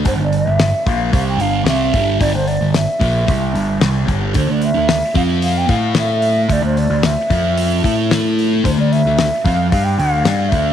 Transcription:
<<
  \new Staff \with { instrumentName = "Flute" } { \time 4/4 \key g \dorian \tempo 4 = 112 c''16 d''16 e''4 f''8 f''16 g''16 f''8 e''4 | d''16 c''16 d''8 e''2 r4 | c''16 d''16 e''4 f''8 f''16 g''16 f''8 e''4 | d''16 c''16 d''8 e''2 r4 |
c''16 d''16 e''4 f''8 f''16 g''16 f''4 e''8 | }
  \new Staff \with { instrumentName = "Distorted electric guitar" } { \clef bass \time 4/4 \key g \dorian <g, d>16 <g, d>8 <g, d>8 r16 <bes, f bes>8 <c g c'>8 <g, d g>8 <c g c'>8 <g, d g>8 | <g, d>16 <g, d>8 <g, d>8 r16 <bes, f bes>8 <c g c'>8 <g, d g>8 <c g c'>8 <g, d g>8 | <d a>16 <d a>8 <d a>8 r16 <f c' f'>4 <a e' a'>4. | <d a>16 <d a>8 <d a>8 r16 <f c' f'>4 <a e' a'>4. |
<d a>16 <d a>8 <d a>8 r16 <f c' f'>8 <g d' g'>8 <d a d'>8 <g d' g'>8 <d a d'>8 | }
  \new Staff \with { instrumentName = "Picked electric bass" } { \clef bass \time 4/4 \key g \dorian g,,16 g,,8 g,,8 r16 bes,,8 c,8 g,,8 c,8 g,,8 | g,,16 g,,8 g,,8 r16 bes,,8 c,8 g,,8 c,8 g,,8 | d,16 d,8 d,8 r16 f,4 a,4. | d,16 d,8 d,8 r16 f,4 a,4. |
d,16 d,8 d,8 r16 f,8 g,8 d,8 g,8 d,8 | }
  \new DrumStaff \with { instrumentName = "Drums" } \drummode { \time 4/4 <hho bd>8 hho8 <hho sn>8 <hho bd>8 <hho bd>8 hho8 <hho sn>8 <hho bd>8 | <hho bd>8 hho8 <hho sn>8 <hho bd>8 <hho bd>8 hho8 <hho sn>8 <hho bd>8 | <hho bd>8 hho8 <hho sn>8 <hho bd>8 hho8 <hho bd>8 <hho sn>8 hho8 | <hho bd>8 hho8 <hho sn>8 <hho bd>8 hho8 <hho bd>8 <hho sn>8 hho8 |
<hho bd>8 hho8 <hho sn>8 <hho bd>8 <hho bd>8 hho8 <hho sn>8 <hho bd>8 | }
>>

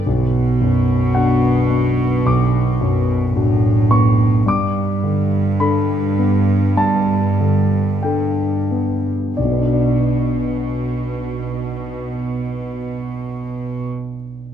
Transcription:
<<
  \new Staff \with { instrumentName = "Harp" } { \time 4/4 \key b \minor \tempo 4 = 50 <b d' a' b' d''>1~ | <b d' a' b' d''>1 | r1 | }
  \new Staff \with { instrumentName = "Grand piano" } { \time 4/4 \key b \minor r4 fis''4 d'''4. cis'''8 | d'''4 b''4 a''4 g''4 | <b,, b, b d' fis' d''>1 | }
  \new Staff \with { instrumentName = "Grand piano" } { \time 4/4 \key b \minor b,,8 fis,8 <d' fis'>8 b8 b,,8 fis,8 <d' fis'>8 b8 | g,8 d8 <d' a'>8 b8 g,8 d8 <d' a'>8 b8 | r1 | }
  \new Staff \with { instrumentName = "Cello section" } { \clef bass \time 4/4 \key b \minor b,2. a,4 | g,1 | b,1 | }
>>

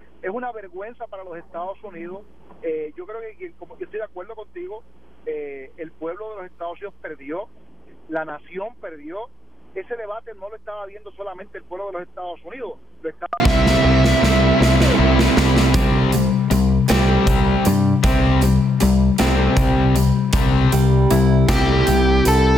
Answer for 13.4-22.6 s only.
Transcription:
<<
  \new Staff \with { instrumentName = "Lead electric guitar" } { \time 6/8 \key c \major \tempo 4. = 52 e''2 r4 | r2. | r2. | r4. g'4 a'8 | }
  \new Staff \with { instrumentName = "Distorted electric guitar" } { \time 6/8 \key c \major <c g c' e'>8 <g c' e'>8 <c g c' e'>8 <c g c' e'>8 <c g c' e'>4 | r2. | r2. | r2. | }
  \new Staff \with { instrumentName = "Overdriven electric guitar" } { \clef bass \time 6/8 \key c \major <c g c' e'>8 <g c' e'>8 <c g c' e'>8 <g c' e'>8 <c g c' e'>8 <g c' e'>8 | <c g c'>8 <c g>8 <c g>8 <c g c'>4 <c g>8 | <c g c'>8 <c g>8 <c g>8 <c g c'>4 <c g>8 | <c g c'>8 <c g>8 <c g>8 <c g c'>8 <c g>8 r8 | }
  \new Staff \with { instrumentName = "Steel-string acoustic guitar" } { \clef bass \time 6/8 \key c \major r2. | <c g c'>8 <c g>8 <c g>8 <c g c'>4 <c g>8 | <c g c'>8 <c g>8 <c g>8 <c g c'>4 <c g>8 | c8 g8 e'8 c'8 c8 g8 | }
  \new Staff \with { instrumentName = "Picked electric bass" } { \clef bass \time 6/8 \key c \major c,8 c,8 c,8 c,8 c,8 c,8 | c,4 c,8 c,8 c,8 g,8 | c,4 c,8 c,8 c,4 | c,8 c,8 c,8 c,8 c,8 c,8 | }
  \new DrumStaff \with { instrumentName = "Drums" } \drummode { \time 6/8 <bd sn>16 sn8 sn16 sn8 sn16 sn8 sn16 sn16 sn16 | <hh bd>8 hh8 hh8 <hh sn>8 <hh bd>8 hh8 | <hh bd>8 hh8 hh8 <hh sn>8 <hh bd>8 hh8 | <hh bd>8 hh8 hh8 <hh bd sn>8 hh8 hh8 | }
>>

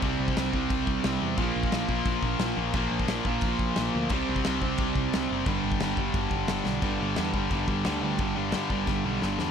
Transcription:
<<
  \new Staff \with { instrumentName = "Distorted electric guitar" } { \clef bass \time 4/4 \key c \lydian \tempo 4 = 176 <c g c'>2.~ <c g c'>8 <c g c'>8 | <bes, f bes>2.~ <bes, f bes>8 <bes, f bes>8 | <bes, f bes>2.~ <bes, f bes>8 <bes, f bes>8 | <c g c'>2.~ <c g c'>8 <c g c'>8 |
<g, d g>2.~ <g, d g>8 <g, d g>8 | <g, d g>1 | <g, d g>1 | }
  \new Staff \with { instrumentName = "Distorted electric guitar" } { \clef bass \time 4/4 \key c \lydian <c g c'>1 | <bes, f bes>1 | <bes, f bes>1 | <c g c'>1 |
<g, d g>1 | <g, d g>8 <g, d g>8 <g, d g>8 <g, d g>8 <g, d g>8 <g, d g>8 <g, d g>8 <g, d g>8 | <g, d g>8 <g, d g>8 <g, d g>8 <g, d g>8 <g, d g>8 <g, d g>8 <g, d g>8 <g, d g>8 | }
  \new Staff \with { instrumentName = "Overdriven electric guitar" } { \clef bass \time 4/4 \key c \lydian <c g c'>4. <c g c'>2~ <c g c'>8 | <bes, f bes>4. <bes, f bes>2~ <bes, f bes>8 | <bes, f bes>4. <bes, f bes>2~ <bes, f bes>8 | <c g c'>4. <c g c'>2~ <c g c'>8 |
<g, d g>4. <g, d g>2~ <g, d g>8 | <g, d g>8 <g, d g>8 <g, d g>8 <g, d g>8 <g, d g>8 <g, d g>8 <g, d g>8 <g, d g>8 | <g, d g>8 <g, d g>8 <g, d g>8 <g, d g>8 <g, d g>8 <g, d g>8 <g, d g>8 <g, d g>8 | }
  \new Staff \with { instrumentName = "Picked electric bass" } { \clef bass \time 4/4 \key c \lydian c,8 c,8 c,8 c,8 c,8 c,8 c,8 e,8 | bes,,8 bes,,8 bes,,8 bes,,8 bes,,8 bes,,8 bes,,8 bes,,8 | bes,,8 bes,,8 bes,,8 bes,,8 bes,,8 bes,,8 bes,,8 d,8 | c,8 c,8 c,8 c,8 c,8 c,8 c,8 fis,,8 |
g,,8 g,,8 g,,8 g,,8 g,,8 g,,8 g,,8 b,,8 | g,,8 g,,8 e,8 g,,8 g,,8 g,,8 d,8 d,8 | g,,8 g,,8 g,8 g,,8 g,,8 b,,8 g,,8 e,8 | }
  \new DrumStaff \with { instrumentName = "Drums" } \drummode { \time 4/4 <cymc bd>8. bd16 <cymc sn>8 bd8 <cymc bd>8 bd8 <cymc sn>4 | <cymc bd>8. bd16 <cymc sn>8 bd8 <cymc bd>8 bd8 <cymc sn>4 | <cymc bd>8. bd16 <cymc sn>8 bd8 <cymc bd>8 bd8 <cymc sn>4 | <cymc bd>8. bd16 <cymc sn>8 bd8 <cymc bd>8 bd8 <cymc sn>4 |
<cymc bd>8. bd16 <cymc sn>8 bd8 <cymc bd>8 bd8 <cymc sn>8 sn8 | <cymc bd>4 <cymc sn>8 bd8 <cymc bd>8 bd8 <cymc sn>4 | <cymc bd>4 <cymc sn>8 bd8 <bd sn>4 sn8 sn8 | }
>>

